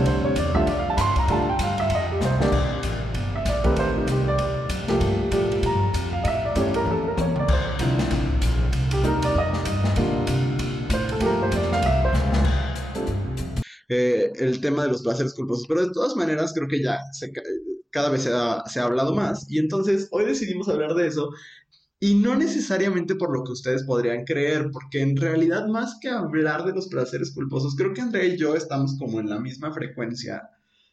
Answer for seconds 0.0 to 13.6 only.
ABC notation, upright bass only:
X:1
M:4/4
L:1/8
Q:"Swing" 1/4=193
K:F
V:1 name="Upright bass" clef=bass
F,,2 E,,2 F,,2 G,, z | A,,2 G,,2 F,,2 C,,2 | B,,,2 A,,,2 G,,,2 B,,,2 | A,,,2 C,,2 D,,2 (3^F,, D,, C,, |
G,,2 A,,2 (3B,, G,, F,, F,,2 | A,,2 G,,2 F,,2 E,,2 | D,,2 C,,2 A,,,2 B,,,2 | C,,2 _E,,2 F,,2 G,,2 |
B,,2 C,2 B,,2 A,,2 | G,,2 F,,2 C,,2 _D,,2 | z4 G,, C,, F,, A,, |]